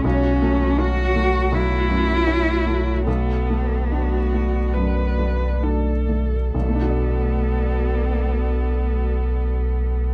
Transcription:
<<
  \new Staff \with { instrumentName = "Viola" } { \time 4/4 \key b \minor \tempo 4 = 70 fis'4 fis'4 fis'2 | a'4 fis'4 b'4 a'4 | a'1 | }
  \new Staff \with { instrumentName = "Ambient pad" } { \time 4/4 \key b \minor << { cis''1 | d''1 | d''1 | } \\ { <a fis'>1~ | <a fis'>1 | <a fis'>1 | } >> }
  \new Staff \with { instrumentName = "Cello" } { \time 4/4 \key b \minor cis'4 fis'4 e'2 | b2. r4 | b1 | }
  \new Staff \with { instrumentName = "Felt piano" } { \time 4/4 \key b \minor b,,8 a8 cis'8 a8 b,,8 fis,8 cis'8 a8 | b,,8 a8 d'8 a8 fis,8 a8 d'8 a8 | <b,, b, a d' fis' d''>1 | }
  \new Staff \with { instrumentName = "Sub bass" } { \clef bass \time 4/4 \key b \minor b,,1~ | b,,1 | b,,1 | }
>>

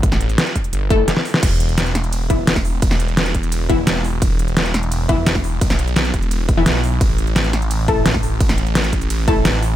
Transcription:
<<
  \new Staff \with { instrumentName = "Synth stab" } { \time 4/4 \key e \minor \tempo 4 = 172 r2 r8 <a e' a'>16 r4 r16 | r2 r8 <e b e'>16 r4 r16 | r2 r8 <e b e'>16 r4 r16 | r2 r8 <e b e'>16 r4 r16 |
r2 r8. <e b e'>16 r4 | r2 r8 <a e' a'>16 r4 r16 | r2 r8 <a e' a'>16 r4 r16 | }
  \new Staff \with { instrumentName = "Detuned saw bass" } { \clef bass \time 4/4 \key e \minor a,,4 r4 g,,4 r4 | e,,1 | e,,1 | e,,1 |
b,,4. e,,4. b,,4 | a,,1 | a,,1 | }
  \new DrumStaff \with { instrumentName = "Drums" } \drummode { \time 4/4 <hh bd>16 sn16 hh16 hh16 <hh sn>16 hh16 <hh bd>16 hh16 hh8 <hh bd>8 <hh sn>16 sn16 hho16 sn16 | <cymc hh bd cymr>8 hh16 hh16 <hh cymr sn>16 hh16 <hh sn>16 hh16 <hh cymr>8 <hh bd>8 <hh cymr sn>16 <bd sn>16 hho8 | <hh bd cymr>16 sn16 hh16 hh16 <hh cymr sn>16 hh16 <hh bd>16 hh16 <hh cymr>8 <hh bd>8 <hh cymr sn>8 hho8 | <hh bd cymr>8 hh16 hh16 <hh cymr sn>16 hh16 <hh sn>16 hh16 <hh cymr>8 <hh bd>8 <hh cymr sn>16 <bd sn>16 hho8 |
<hh bd cymr>16 sn16 hh16 hh16 <hh cymr sn>16 hh16 <hh bd>16 hh16 <hh cymr>8 <hh bd>8 <hh cymr sn>8 hho8 | <hh bd cymr>8 hh16 hh16 <hh cymr sn>16 hh16 <hh sn>16 hh16 <hh cymr>8 <hh bd>8 <hh cymr sn>16 <bd sn>16 hho8 | <hh bd cymr>16 sn16 hh16 hh16 <hh cymr sn>16 hh16 <hh bd>16 hh16 <hh cymr>8 <hh bd>8 <hh cymr sn>8 hho8 | }
>>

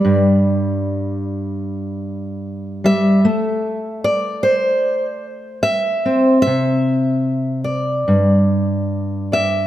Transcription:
\new Staff \with { instrumentName = "Steel-string acoustic guitar" } { \time 4/4 \key a \dorian \tempo 4 = 75 << { <b' d''>4. r2 e''8~ | e''4 d''8 c''4. e''4 | e''4. d''2 <d'' e''>8 | } \\ { <g, g>2.~ <g, g>8 g8 | a2.~ a8 c'8 | c2 g,2 | } >> }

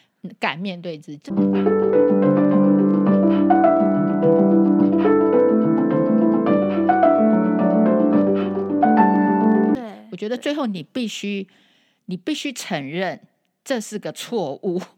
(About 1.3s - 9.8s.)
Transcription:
\new Staff \with { instrumentName = "Felt piano" } { \time 3/4 \key g \major \tempo 4 = 107 << { r8 a'8 b'8 c''16 d''16 c''4 | d''8. fis''16 e''4 b'4 | r8 a'8 b'4 c''4 | d''8. fis''16 e''4 d''8 c''8 |
d''4~ d''16 fis''16 a''4. | } \\ { g,16 g'16 fis'16 g'16 d'16 g16 d16 d'16 g16 d'16 g'16 d'16 | g,16 e'16 d'16 e'16 d'16 g16 e16 d'16 e16 g16 e'16 d'16 | g,16 e'16 d'16 e'16 c'16 a16 e16 c'16 e16 a16 e'16 c'16 | g,16 fis'16 e'16 fis'16 d'16 a16 fis16 d'16 fis16 a16 fis'16 d'16 |
g,16 g'16 fis'16 g'16 d'16 a16 g16 d'16 g16 a16 g'16 d'16 | } >> }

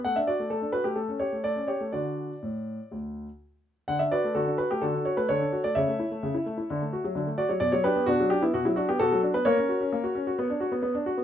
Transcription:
<<
  \new Staff \with { instrumentName = "Grand piano" } { \time 4/4 \key d \major \tempo 4 = 130 fis''16 e''16 d''8 a'8 b'16 g'16 a'8 cis''8 d''8 cis''8 | d''2.~ d''8 r8 | fis''16 e''16 <b' d''>8 <fis' a'>8 b'16 g'16 <fis' a'>8 cis''16 b'16 <a' cis''>8. d''16 | <cis'' e''>2.~ <cis'' e''>8 d''16 cis''16 |
d''16 cis''16 <g' b'>8 <d' fis'>8 g'16 e'16 fis'16 e'16 fis'16 g'16 <fis' a'>8. b'16 | <ais' cis''>2.~ <ais' cis''>8 r8 | }
  \new Staff \with { instrumentName = "Grand piano" } { \time 4/4 \key d \major a16 d'16 fis'16 a16 a16 d'16 fis'16 a16 a16 cis'16 g'16 a16 a16 cis'16 g'16 a16 | <d d' fis'>4 a,4 d,4 r4 | d16 d'16 fis'16 a16 d16 d'16 fis'16 a16 d16 d'16 fis'16 a16 d16 d'16 fis'16 a16 | cis16 a16 e'16 a16 cis16 e'16 a16 e'16 d16 a16 fis'16 fis16 d16 a16 fis'16 fis16 |
b,16 fis16 d'16 b16 b,16 fis16 d'16 b16 b,16 fis16 d'16 b16 b,16 fis16 d'16 b16 | ais16 cis'16 fis'16 cis'16 ais16 fis'16 cis'16 fis'16 b16 d'16 fis'16 b16 b16 d'16 fis'16 b16 | }
>>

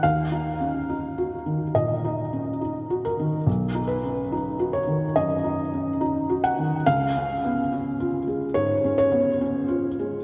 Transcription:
\new Staff \with { instrumentName = "Felt piano" } { \time 4/4 \key ees \minor \tempo 4 = 70 << { f''2 ees''4. bes'8 | r8 b'4 des''8 dis''4. fis''8 | f''2 des''8 des''4. | } \\ { \tuplet 3/2 { <ees, ees>8 ees'8 des'8 ees'8 ges'8 ees8 bes,8 ees'8 des'8 ees'8 ges'8 ees8 } | \tuplet 3/2 { b,,8 dis'8 des'8 dis'8 fis'8 dis8 fis,8 dis'8 des'8 dis'8 fis'8 dis8 } | \tuplet 3/2 { des,8 des'8 ces'8 des'8 f'8 aes8 aes,8 des'8 ces'8 des'8 f'8 aes8 } | } >> }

